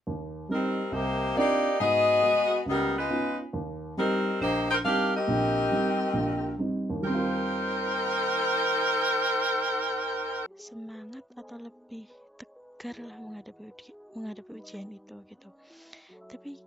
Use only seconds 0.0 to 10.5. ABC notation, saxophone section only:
X:1
M:4/4
L:1/8
Q:"Swing" 1/4=137
K:Eb
V:1 name="Saxophone section"
z2 [G,CEB]2 [B,EGc]2 [B,EGd]2 | [_C_GAe]4 [=G,CEB] [A,EF_c]2 z | z2 [G,CEB]2 [B,EGc] [EBcg] [DGBf] [CGBe]- | [CGBe]6 z2 |
[EBcg]8- | [EBcg]8 |]